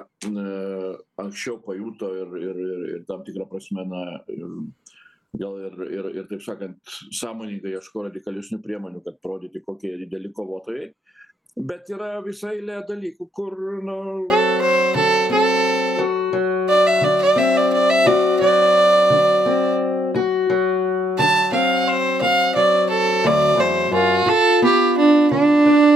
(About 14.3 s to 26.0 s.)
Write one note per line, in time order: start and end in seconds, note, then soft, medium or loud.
14.30 14.52 D2 medium
14.30 16.32 F#3 medium
14.30 15.29 C4 medium
14.30 15.98 F#4 medium
14.30 14.60 A4 medium
14.61 14.94 C5 medium
14.95 15.57 D3 medium
14.95 15.29 A4 medium
15.30 16.02 C4 medium
15.30 15.97 A4 medium
15.98 16.60 D2 medium
15.98 18.06 F#4 medium
16.33 18.40 F#3 medium
16.69 16.88 D5 medium
16.87 17.06 E5 medium
17.01 17.64 D3 medium
17.01 17.19 D5 medium
17.22 17.40 D5 medium
17.36 19.43 C4 medium
17.36 17.58 E5 medium
17.57 17.71 D5 medium
17.73 17.91 D5 medium
17.90 18.08 E5 medium
18.06 18.68 D2 medium
18.06 20.09 F#4 medium
18.06 18.39 D5 medium
18.39 20.48 F#3 medium
18.39 19.74 D5 loud
19.10 19.72 D3 medium
19.46 20.10 C4 medium
20.14 20.76 D2 medium
20.14 22.21 F#4 medium
20.50 22.55 F#3 medium
21.18 21.80 D3 medium
21.18 21.51 A5 medium
21.52 24.23 C4 medium
21.52 21.89 F5 medium
21.88 22.20 C5 medium
22.21 22.83 D2 medium
22.21 22.54 F5 medium
22.55 24.28 F#3 medium
22.55 22.88 D5 medium
22.90 23.28 A4 medium
23.24 23.57 D2 medium
23.24 23.62 D5 medium
23.57 23.91 E2 medium
23.57 23.92 C5 medium
23.91 24.25 F#2 medium
23.91 24.30 F4 medium
24.26 24.88 G2 medium
24.26 25.95 F4 medium
24.26 24.61 A4 medium
24.62 25.95 B3 medium
24.62 24.96 G4 medium
24.98 25.30 D4 medium
25.31 25.93 D3 medium
25.31 25.95 D4 loud
25.66 25.95 D4 medium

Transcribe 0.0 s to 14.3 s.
e, anksčiau pajuto ir ir ir ir tam tikra prasme na ir gal ir ir ir taip sakant sąmoningai ieško radikalesnių priemonių kad parodyti kokie dideli kovotojai bet yra visa eilė dalykų kur nu